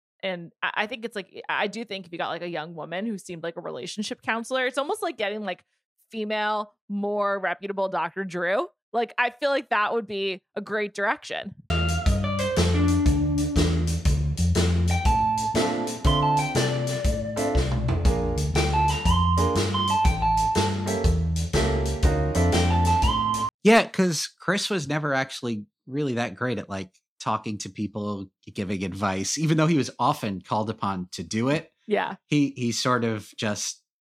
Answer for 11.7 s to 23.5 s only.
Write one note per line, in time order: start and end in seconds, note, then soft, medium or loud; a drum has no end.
11.70 11.96 E2 medium
11.70 12.08 F5 medium
11.88 closed hi-hat medium
12.06 12.46 G2 medium
12.06 12.22 D#5 medium
12.06 kick loud
12.06 closed hi-hat medium
12.24 12.40 D5 medium
12.38 12.56 C5 loud
12.38 closed hi-hat medium
12.56 12.96 F2 medium
12.56 12.73 A4 medium
12.56 snare loud
12.56 closed hi-hat medium
12.74 13.71 D4 medium
12.88 closed hi-hat medium
13.06 13.46 D2 medium
13.06 kick loud
13.06 closed hi-hat medium
13.38 closed hi-hat medium
13.56 13.96 E2 medium
13.56 kick medium
13.56 snare loud
13.56 closed hi-hat medium
13.87 closed hi-hat medium
14.05 14.31 D2 loud
14.05 kick loud
14.05 closed hi-hat medium
14.37 14.52 F2 medium
14.37 closed hi-hat medium
14.55 14.95 F2 medium
14.55 snare loud
14.55 closed hi-hat medium
14.87 15.06 G5 medium
14.87 closed hi-hat medium
15.05 15.45 A2 medium
15.05 16.03 A5 medium
15.05 kick loud
15.05 closed hi-hat medium
15.37 closed hi-hat medium
15.54 15.94 A#2 medium
15.54 15.84 C4 medium
15.54 15.84 D4 medium
15.54 15.85 E4 medium
15.54 15.85 F4 medium
15.54 15.85 A4 medium
15.54 snare loud
15.54 closed hi-hat medium
15.87 closed hi-hat medium
16.04 16.45 D3 medium
16.04 16.81 C4 medium
16.04 16.81 D4 medium
16.04 16.81 E4 medium
16.04 16.81 F4 medium
16.04 16.81 A4 medium
16.04 16.22 C6 medium
16.04 kick loud
16.04 closed hi-hat medium
16.23 16.39 A5 medium
16.37 16.55 G5 medium
16.37 closed hi-hat medium
16.55 16.94 C3 medium
16.55 18.02 D5 loud
16.55 snare loud
16.55 closed hi-hat medium
16.87 snare soft
16.87 closed hi-hat medium
17.04 17.44 A2 medium
17.04 kick loud
17.04 closed hi-hat medium
17.36 17.53 C4 medium
17.36 17.53 D4 medium
17.36 17.53 E4 medium
17.36 17.53 F4 medium
17.36 17.53 A4 medium
17.36 closed hi-hat medium
17.55 17.95 C2 medium
17.55 kick medium
17.55 snare medium
17.71 mid tom medium
17.88 floor tom loud
18.05 18.31 A#1 medium
18.05 18.34 A#3 medium
18.05 18.34 D4 medium
18.05 18.34 F4 medium
18.05 18.34 G#4 medium
18.05 18.34 A#4 medium
18.05 kick loud
18.05 closed hi-hat medium
18.36 18.51 D2 medium
18.36 closed hi-hat medium
18.54 18.93 D2 medium
18.54 18.71 G5 loud
18.54 snare loud
18.54 closed hi-hat medium
18.73 18.90 A5 medium
18.88 19.05 A#5 medium
18.88 snare soft
18.88 closed hi-hat medium
19.05 19.44 F2 medium
19.05 19.54 C6 medium
19.05 kick loud
19.05 closed hi-hat medium
19.37 19.53 A#3 medium
19.37 19.53 D4 medium
19.37 19.53 F4 medium
19.37 19.53 G#4 medium
19.37 19.53 A#4 medium
19.37 closed hi-hat medium
19.55 19.94 G2 medium
19.55 snare medium
19.55 closed hi-hat medium
19.74 19.89 C6 medium
19.87 20.05 A5 medium
19.87 closed hi-hat medium
20.04 20.44 A1 medium
20.04 20.21 G5 medium
20.04 kick loud
20.04 closed hi-hat medium
20.22 20.70 A5 medium
20.37 closed hi-hat medium
20.55 20.94 G2 medium
20.55 snare loud
20.55 closed hi-hat medium
20.86 21.02 A#3 medium
20.86 21.02 C#4 medium
20.86 21.02 E4 medium
20.86 21.03 G4 medium
20.86 21.02 A4 medium
20.86 closed hi-hat medium
21.04 21.44 E2 medium
21.04 kick loud
21.04 closed hi-hat medium
21.36 closed hi-hat medium
21.53 21.93 C#2 medium
21.53 22.04 A#3 medium
21.53 22.02 C#4 medium
21.53 22.04 E4 medium
21.53 22.04 G4 medium
21.53 22.04 A4 medium
21.53 kick medium
21.53 snare loud
21.53 closed hi-hat medium
21.85 closed hi-hat medium
22.02 22.29 D2 loud
22.02 22.32 C#4 medium
22.02 22.33 D#4 medium
22.02 22.33 F4 medium
22.02 22.33 F#4 medium
22.02 22.33 A#4 medium
22.02 kick loud
22.02 closed hi-hat medium
22.34 22.49 F2 medium
22.34 23.42 C4 medium
22.34 23.42 D4 medium
22.34 23.42 E4 medium
22.34 23.42 F4 medium
22.34 23.42 A4 medium
22.34 closed hi-hat medium
22.52 22.93 F2 loud
22.52 22.70 G5 loud
22.52 snare loud
22.52 closed hi-hat medium
22.70 22.86 A5 medium
22.85 23.03 A5 medium
22.85 snare soft
22.85 closed hi-hat medium
23.02 23.42 A2 medium
23.02 23.49 C6 loud
23.02 kick loud
23.02 closed hi-hat medium
23.34 closed hi-hat medium